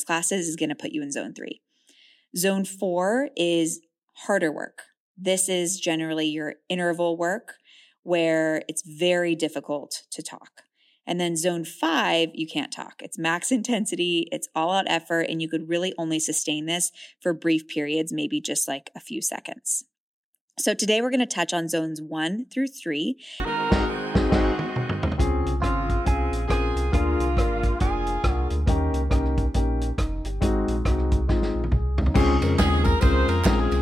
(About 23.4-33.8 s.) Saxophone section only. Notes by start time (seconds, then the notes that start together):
23.45 D#4 F#4 A#4
23.89 C4 D#4 G#4
24.33 C4 D#4 F#4
25.64 G#3 C4 F4
26.05 C4 F4 G#4
26.48 C4 F4 G#4
26.92 G#3 A#3 F4
27.80 F4 G#4
32.59 G#4
32.85 A#4
33.01 F4 G#4 C5
33.30 A#4
33.60 G#4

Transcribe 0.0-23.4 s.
classes is going to put you in zone three. Zone four is harder work. This is generally your interval work where it's very difficult to talk. And then zone five, you can't talk. It's max intensity. It's all out effort. And you could really only sustain this for brief periods, maybe just like a few seconds. So today we're going to touch on zones one through three